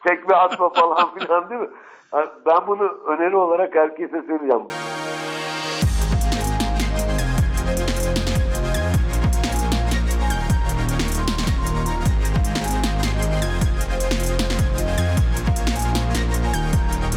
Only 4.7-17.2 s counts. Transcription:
Already playing: D#4 F4 A#4 C5 C#5 F5 G5
5.04 reverse cymbal
5.63 D#4 A#4 C#5 F5 G5
5.82 G#1 G#3 G4 G#4 C5 G5 A#5 A#6, kick, closed hi-hat, crash, impact
5.93 G5
6.02 G4, closed hi-hat
6.12 C5 F5, kick
6.21 G4 F5, closed hi-hat
6.32 A#4, snare
6.41 G4 G#5, closed hi-hat
6.44 closed hi-hat
6.47 closed hi-hat
6.51 G5
6.60 G4 F5, snare, closed hi-hat
6.71 C5
6.80 G#1 G#3 G4 G#4 C5 G5 C6 C7, snare, closed hi-hat
6.90 A#4 D#5
6.99 G4, closed hi-hat
7.10 G5
7.18 F1 F4 C5 D#5 G5 G#5 G#6, closed hi-hat
7.29 C5
7.38 F1 F4 C5 D#5 G5 G#5 G#6, kick, closed hi-hat
7.49 G#4
7.57 F4, closed hi-hat
7.68 C5 F5
7.77 F4, closed hi-hat
7.88 C5, snare
7.96 F4 C5, closed hi-hat
8.00 closed hi-hat
8.03 closed hi-hat
8.07 G#4
8.16 F4, snare, closed hi-hat
8.27 F5, snare
8.35 F1 F4 C5 D#5 G5 G#5 G#6, kick, closed hi-hat
8.46 C5
8.55 F4 D#5, closed hi-hat
8.66 G#4
8.74 F2 F4 C5 D#5 G5 G#5 G#6, closed hi-hat
8.85 F5
8.94 A#1 A#3 F4 A#4 C5 C#5 G#5 G#6, kick, closed hi-hat
9.05 C5
9.13 F4, closed hi-hat
9.24 A#4 F5, kick
9.33 F4 F5, closed hi-hat
9.44 F5, snare
9.52 F4 G#5, closed hi-hat
9.56 closed hi-hat
9.59 closed hi-hat
9.63 C5
9.72 F4 F5, snare, closed hi-hat
9.83 A#4
9.91 A#1 A#3 F4 A#4 C5 C#5 A#5 A#6, snare, closed hi-hat
10.02 F5
10.11 F4, closed hi-hat
10.21 C5 G#5
10.30 D#1 D#4 F4 A#4 C#5 F5 G5 G6, closed hi-hat
10.41 A#4
10.50 D#1 D#4 A#4 C#5 F5 G5 A#5 G6, kick, closed hi-hat
10.60 F5 A#5
10.69 F4, closed hi-hat
10.80 C#5
10.89 F4, closed hi-hat
10.99 A#4, snare
11.08 F4, closed hi-hat
11.12 closed hi-hat
11.15 closed hi-hat
11.19 F5 C6
11.28 F4, snare, closed hi-hat
11.38 C#5, snare
11.47 D#1 D#4 G4 A#4 C#5 F5 A#5 A#6, kick, snare, closed hi-hat
11.58 F5 C6
11.67 A#4, closed hi-hat
11.77 C#5
11.86 F4 A#5, closed hi-hat
11.97 F4
12.06 G#1 G#3 G4 G#4 C5 G5 A#5 A#6, kick, closed hi-hat
12.16 G5
12.25 G4, closed hi-hat
12.36 C5 F5, kick
12.45 G4 F5, closed hi-hat
12.55 A#4, snare
12.64 G4 G#5, closed hi-hat
12.68 closed hi-hat
12.71 closed hi-hat
12.75 G5
12.83 G4 F5, snare, closed hi-hat
12.94 C5
13.03 G#1 G#3 G4 G#4 C5 G5 C6 C7, snare, closed hi-hat
13.14 A#4 D#5
13.22 G4, closed hi-hat
13.33 G5
13.42 F1 F4 C5 D#5 G5 G#5 G#6, closed hi-hat
13.53 C5
13.61 F1 F4 C5 D#5 G5 G#5 G#6, kick, closed hi-hat
13.72 G#4
13.81 F4, closed hi-hat
13.92 C5 F5
14.00 F4 C5, closed hi-hat
14.11 C5, snare
14.20 F4 C5, closed hi-hat
14.23 closed hi-hat
14.26 closed hi-hat
14.31 G#4
14.39 F4, snare, closed hi-hat
14.50 F5, snare
14.59 F1 F4 C5 D#5 G5 G#5 G#6, kick, closed hi-hat
14.69 C5
14.78 F4 D#5, closed hi-hat
14.89 G#4
14.98 F2 F4 C5 D#5 G5 G#5 G#6, closed hi-hat
15.08 F5
15.17 A#1 A#3 F4 A#4 C5 C#5 G#5 G#6, kick, closed hi-hat
15.28 C5
15.37 F4, closed hi-hat
15.47 A#4 F5, kick
15.56 F4 F5, closed hi-hat
15.67 F5, snare
15.76 F4 G#5, closed hi-hat
15.79 closed hi-hat
15.82 closed hi-hat
15.86 C5
15.95 F4 F5, snare, closed hi-hat
16.06 A#4
16.15 A#1 A#3 F4 A#4 C5 C#5 A#5 A#6, snare, closed hi-hat
16.25 F5
16.34 F4, closed hi-hat
16.45 C5 G#5
16.53 D#1 D#4 F4 A#4 C#5 F5 G5 G6, closed hi-hat
16.64 A#4
16.73 D#1 D#4 A#4 C#5 F5 G5 G6, kick, closed hi-hat
16.84 F5 A#5
16.92 F4, closed hi-hat
17.03 C#5
17.12 F4, closed hi-hat

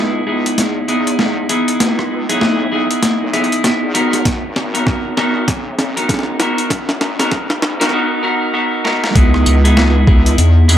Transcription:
Already playing: C#2 B3 D#4 E4 G#4
0.27 B3 D#4 E4 G#4
0.46 closed hi-hat
0.58 E2, snare, closed hi-hat
0.88 B3 D#4 E4 G#4, closed hi-hat
1.07 closed hi-hat
1.19 snare
1.49 B3 D#4 E4 G#4, closed hi-hat
1.68 closed hi-hat
1.80 C#2, snare, closed hi-hat
1.99 cross-stick
2.29 B1 B3 D#4 E4 G#4, closed hi-hat
2.41 snare
2.72 B3 D#4 E4 G#4
2.91 closed hi-hat
3.03 snare, closed hi-hat
3.22 B1
3.33 B3 D#4 E4 G#4, cross-stick, closed hi-hat
3.44 closed hi-hat
3.52 closed hi-hat
3.54 closed hi-hat
3.64 snare, closed hi-hat
3.83 E2
3.94 B3 D#4 F#4 A#4, closed hi-hat
4.13 cross-stick, closed hi-hat
4.25 G#1, kick, snare, closed hi-hat
4.56 G#1, snare
4.74 B3 D#4 F#4 A#4, closed hi-hat
4.87 kick, snare
5.17 B3 D#4 F#4 A#4, snare
5.48 B1, kick, snare, closed hi-hat
5.79 snare, closed hi-hat
5.96 B3 D#4 F#4 A#4, closed hi-hat
6.09 kick, snare, closed hi-hat
6.14 snare
6.19 snare
6.23 snare
6.39 B3 D#4 F#4 A#4, snare, closed hi-hat
6.58 closed hi-hat
6.70 G#1, kick, snare, closed hi-hat
6.89 snare
7.01 snare
7.19 F#1 B3 D#4 F#4 A#4, snare, closed hi-hat
7.32 kick, snare
7.50 snare
7.62 snare
7.80 B1 B3 D#4 F#4 A#4, snare, closed hi-hat
7.83 snare
7.89 B3 D#4, snare
7.93 F#4 A#4
8.23 B3 D#4 F#4 A#4
8.53 B3 D#4 F#4 A#4
8.84 B3 D#4 F#4 A#4, snare
9.04 snare
9.15 C#2 B3 D#4 E4 G#4, kick, closed hi-hat
9.34 cross-stick
9.46 C#2, tambourine
9.64 B3 D#4 E4 G#4, closed hi-hat
9.77 snare
10.07 B3 D#4 E4 G#4, kick
10.26 closed hi-hat
10.38 E2, closed hi-hat
10.68 B3 D#4 E4 G#4, closed hi-hat, tambourine

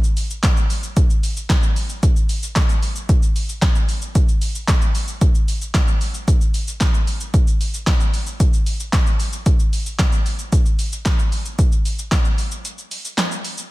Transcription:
0.04 shaker
0.17 open hi-hat, shaker
0.30 shaker
0.43 kick, snare, clap, closed hi-hat, shaker
0.57 shaker
0.70 open hi-hat, shaker
0.83 shaker
0.97 kick, closed hi-hat, shaker
1.10 shaker
1.23 open hi-hat, shaker
1.37 shaker
1.50 kick, snare, clap, closed hi-hat, shaker
1.63 shaker
1.76 open hi-hat, shaker
1.89 shaker
2.03 kick, closed hi-hat, shaker
2.16 shaker
2.29 open hi-hat, shaker
2.43 shaker
2.56 kick, snare, clap, closed hi-hat, shaker
2.69 shaker
2.83 open hi-hat, shaker
2.96 shaker
3.09 kick, closed hi-hat, shaker
3.23 shaker
3.36 open hi-hat, shaker
3.49 shaker
3.62 kick, snare, clap, closed hi-hat, shaker
3.75 shaker
3.89 open hi-hat, shaker
4.02 shaker
4.15 kick, closed hi-hat, shaker
4.29 shaker
4.42 open hi-hat, shaker
4.55 shaker
4.68 kick, snare, clap, closed hi-hat, shaker
4.82 shaker
4.95 open hi-hat, shaker
5.08 shaker
5.21 kick, closed hi-hat, shaker
5.35 shaker
5.48 open hi-hat, shaker
5.61 shaker
5.74 kick, snare, clap, closed hi-hat, shaker
5.88 shaker
6.01 open hi-hat, shaker
6.14 shaker
6.28 kick, closed hi-hat, shaker
6.41 shaker
6.54 open hi-hat, shaker
6.68 shaker
6.80 kick, snare, clap, closed hi-hat, shaker
6.94 shaker
7.07 open hi-hat, shaker
7.20 shaker
7.34 kick, closed hi-hat, shaker
7.47 shaker
7.61 open hi-hat, shaker
7.74 shaker
7.87 kick, snare, clap, closed hi-hat, shaker
8.00 shaker
8.14 open hi-hat, shaker
8.27 shaker
8.40 kick, closed hi-hat, shaker
8.53 shaker
8.66 open hi-hat, shaker
8.80 shaker
8.93 kick, snare, clap, closed hi-hat, shaker
9.07 shaker
9.20 open hi-hat, shaker
9.33 shaker
9.46 kick, closed hi-hat, shaker
9.60 shaker
9.73 open hi-hat, shaker
9.86 shaker
9.99 kick, snare, clap, closed hi-hat, shaker
10.12 shaker
10.26 open hi-hat, shaker
10.39 shaker
10.52 kick, closed hi-hat, shaker
10.66 shaker
10.79 open hi-hat, shaker
10.93 shaker
11.05 kick, snare, clap, closed hi-hat, shaker
11.19 shaker
11.32 open hi-hat, shaker
11.45 shaker
11.59 kick, closed hi-hat, shaker
11.72 shaker
11.85 open hi-hat, shaker
11.99 shaker
12.12 kick, snare, clap, closed hi-hat, shaker
12.25 shaker
12.38 open hi-hat, shaker
12.51 shaker
12.65 closed hi-hat, shaker
12.78 shaker
12.91 open hi-hat, shaker
13.05 shaker
13.18 snare, clap, closed hi-hat, shaker
13.31 shaker
13.45 open hi-hat, shaker
13.58 shaker

